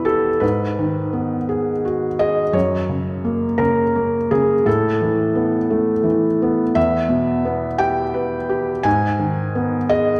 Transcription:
felt piano
Already playing: E2 B2 B3 E4 G4 B4 C#5
0.05 G4 A4
0.40 G#2 B4
0.79 D#3
1.13 B3
1.49 G#4
1.85 F#4
2.19 G#4 D#5
2.53 F#2 C#5
2.89 C#3
3.25 A#3
3.58 C#3 A#4
3.95 A#3
4.31 C#3 G#4
4.66 A2 A4
5.01 E3
5.35 B3
5.70 A3
6.03 E3
6.42 B3
6.75 E2 E5
7.09 B2
7.45 B3
7.78 G4 G5
8.14 B4
8.49 G4
8.83 G#2 G#5
9.19 D#3
9.55 B3
9.89 G#4 D#5

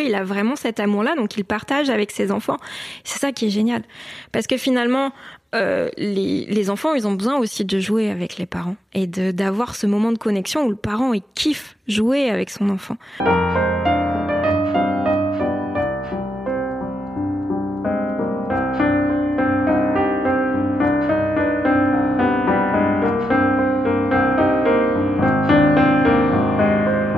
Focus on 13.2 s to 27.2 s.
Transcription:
grand piano
Already playing: G3 C4 F5 G5
13.26 F2 A#4
13.55 G#3 C5
13.85 D4 F5
14.15 G#3
14.29 D5
14.44 G2 D#5
14.74 G3 C4 F5
15.06 G2 D#5
15.40 G3 B3 D5
15.75 C2 D5
16.12 G3
16.46 C4 C5
16.81 G3
17.16 G2
17.50 G3
17.85 G#3 C4
18.18 G3 A#3
18.50 C2 C4
18.80 G2 D4
19.10 C5
19.38 G2 C4
19.67 C2 D#4
19.96 G4
20.25 C4 C5
20.54 G2
20.80 C2 D4
21.09 G2 D#4
21.36 D4 B4
21.65 G2 C4
21.93 C2
22.19 B3 G4
22.47 G3 B4
22.74 G2 G#3
23.02 C2 A#3
23.30 G2 C4
23.59 C5
23.85 G2 A#3
24.11 C2 C4
24.38 D#4 G4
24.65 A#3 C5
24.95 G2
25.18 G#1 C4
25.49 D#2 D4
25.77 C4 C5
26.05 D#2 A#3
26.32 G#1
26.59 G#3 G4
26.87 C5
27.14 D#2

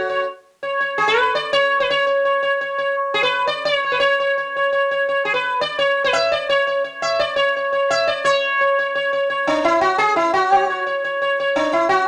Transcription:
sitar
Already playing: F#4
0.09 C#5
0.63 C#5
0.80 C#5
0.98 G#4
1.08 B4
1.35 D5
1.53 C#5
1.80 B4
1.90 C#5
2.07 C#5
2.25 C#5
2.43 C#5
2.61 C#5
2.78 C#5
3.14 G#4
3.23 B4
3.47 D5
3.65 C#5
3.85 C#5
3.92 B4
4.00 C#5
4.20 C#5
4.38 C#5
4.56 C#5
4.73 C#5
4.91 C#5
5.09 C#5
5.25 G#4
5.34 B4
5.61 D5
5.79 C#5
6.04 B4
6.13 E5
6.32 D5
6.49 C#5
6.67 C#5
6.84 C#5
7.02 E5
7.19 D5
7.36 C#5
7.57 C#5
7.73 C#5
7.91 E5
8.07 D5
8.24 C#5
8.61 C#5
8.79 C#5
8.95 C#5
9.13 C#5
9.30 C#5
9.47 D4
9.64 E4
9.81 F#4
9.98 G#4
10.16 E4
10.34 F#4
10.52 C#5
10.70 C#5
10.87 C#5
11.04 C#5
11.22 C#5
11.40 C#5
11.56 D4
11.73 E4
11.89 F#4

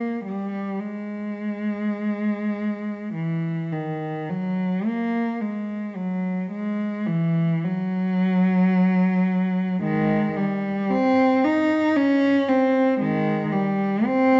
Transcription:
cello
Already playing: A#3
0.25 G3
0.79 G#3
3.14 E3
3.72 D#3
4.29 F#3
4.86 A#3
5.41 G#3
5.95 F#3
6.51 G#3
7.06 E3
7.64 F#3
9.82 D#3 G#3
10.37 G3
10.90 C4
11.44 D#4
11.96 C#4
12.48 C4
13.00 D#3 G#3
13.52 G3
14.05 C4

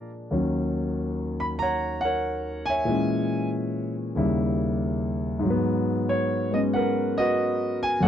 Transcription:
grand piano
Already playing: A#2 F3 G#3 D4
0.31 D#2 D#3 F#3 C#4
1.40 B5
1.59 C#5 F#5 A#5
2.01 A#4 F#5
2.05 C#5
2.66 G#5
2.70 C#5 E5
2.85 A#2 E3 G#3
2.90 C#4
4.15 D#2 C#3 G3 E4
5.39 G#2
5.43 F#3
5.50 B3
6.09 C#5
6.51 G#3 B3 C#4 D#5
6.73 A#4 B4 F#5
7.18 F#4 B4 D#5
7.83 G#5
8.00 F#2 F#3 A3 E4 C#5 F#5

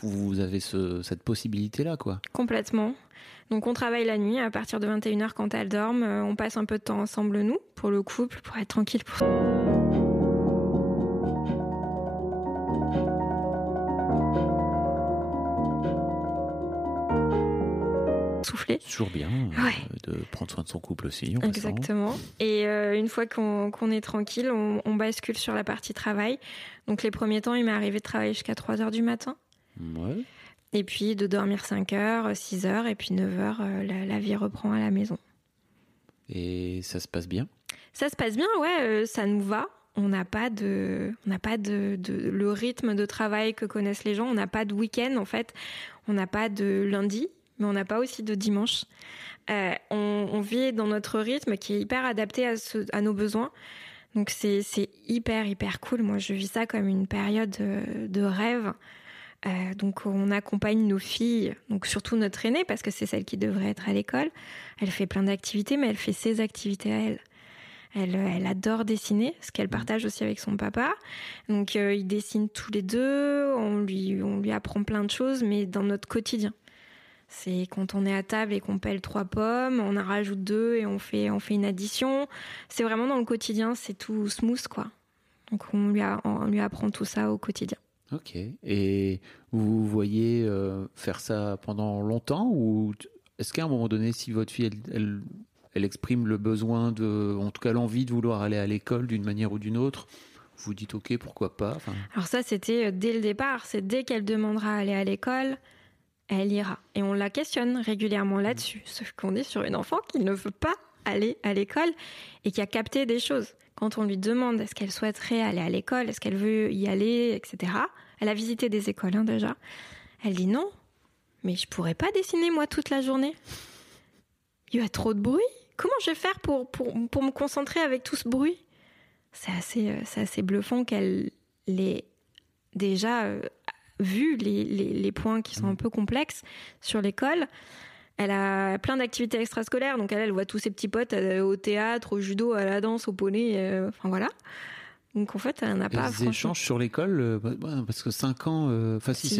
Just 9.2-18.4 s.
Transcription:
upright piano
Already playing: D#1 D#2 C#5 D#5 F5 F#5
9.20 F#3 B3 A#4
9.42 F#3 B3 A#4
9.66 D#1 D#2 D#5
9.95 F#3 C#4 A#4
10.20 F#3 C#4 A#4
10.47 F#3 C#4 A#4
10.73 F#3 C#4 A#4
10.98 F#3 C#4 A#4
11.22 D#2 F#5
11.35 A#5
11.49 F#3 C#5
11.60 F#5
11.72 A#5
11.83 F#5
11.96 C#5
12.07 F#5
12.19 F#4
12.32 F#5
12.46 C#4 A#5
12.55 F#5
12.68 D#2 A#5
12.82 F#5
12.95 F#3 C#5
13.07 F#5
13.20 A#5
13.31 F#5
13.43 C#5
13.53 F#5
13.66 F#4
13.76 F#5
13.88 C#4 A#5
13.99 F#5
14.09 D#2 F5
14.20 B5
14.35 F3 C#5
14.48 F5
14.58 B5
14.73 F5
14.85 C#5
14.97 F5
15.09 F4
15.21 F5
15.33 C#4 B5
15.45 F5
15.56 D#2 B5
15.71 F5
15.84 F3 C#5
15.97 F5
16.09 B5
16.24 F5
16.36 C#5
16.48 F5
16.61 F4
16.72 F5
16.85 C#4 B5
16.96 F5
17.09 D#2 A#4
17.32 G#4
17.61 F#3
17.81 A#4
17.94 C#5
18.07 C#4 A#4 D#5

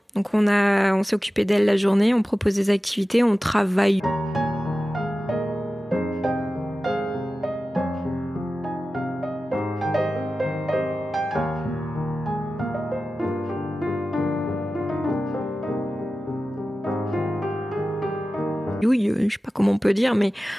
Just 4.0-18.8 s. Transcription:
felt piano
4.03 D#2 C#5 A#5
4.34 A#2 C#5 G#5
4.65 D#3
4.95 G#3 F5
5.28 A#2 G#4 A#4 D#5
5.91 F2 D#4 G#4 C5
6.24 C3 C5 D#5 G5
6.55 D#3
6.84 G#3 G#4 C5 F5
7.14 C3
7.43 D#5
7.75 F2 C5 C#5 G#5
8.05 C3
8.35 F3
8.64 D#4 G#5
8.95 C3 F5
9.23 D#5
9.51 G#2 D#4 G4 C5
9.81 D#3 G5
9.94 G4 C5 D#5
10.15 C4
10.40 C5
10.44 D#3
10.68 G4 D#5
10.73 C4 C5
11.14 G5
11.31 G#5
11.35 D#2 C#5 F5
11.65 A#2
11.95 D#3
12.26 G#3 G#5
12.59 A#2 F5
12.74 D#5
12.91 C5
13.19 A#3 D4 F4
13.24 G2
13.49 G4
13.56 D3
13.81 F4
13.86 G2
14.13 D3 A#3 D4
14.18 F3
14.47 G2
14.75 F4
14.80 D3
14.89 D#4
15.04 C3 D4
15.09 G3 A#3
15.34 C4
15.38 G3
15.63 D#4
15.67 C3 G3 A#3
15.99 G3
16.27 C3
16.57 G3
16.84 G#2 G3 C4 D#4
17.13 D#3 F4
17.42 G4
17.71 G#4
17.76 D#3
18.02 G3 G4
18.34 D#3 D#4
18.38 A#3
18.67 G2

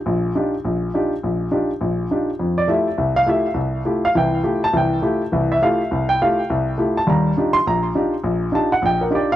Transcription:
grand piano
0.06 A#1
0.35 D4 D#4 F4 G4
0.64 A#1
0.94 D4 D#4 F4 G4
1.23 A#1
1.51 D4 D#4 F4 G4
1.81 A#1
2.11 D4 D#4 F4 G4
2.39 F2
2.58 D5
2.68 A3 E4 F4 G4 E5
2.98 C2
3.16 F5
3.26 A3 E4 F4 G4 E5
3.54 C2
3.85 A3 E4 F4 G4
4.05 F5
4.15 C2 E3 G5
4.43 A3 E4 F4 G4
4.64 A5
4.73 C2 E3
4.77 G5
5.02 A3 E4 F4 G4
5.32 C2 E3
5.52 E5
5.62 A3 E4 F4 G4 F5
5.91 C2
6.09 G5
6.22 A3 E4 F4 G4 F5
6.50 C2
6.78 A3 E4 F4 G4
6.97 A5
7.07 D#2 G3 A#5
7.37 D4 D#4 F4 G4
7.53 C6
7.67 A#1 A#5
7.95 D4 D#4 F4 G4
8.24 A#1
8.52 D4 D#4 F4 G4 A5
8.72 F#5
8.82 A#1 G5
9.01 A#4
9.10 D4 D#4 F4 G4
9.15 D5
9.32 F5

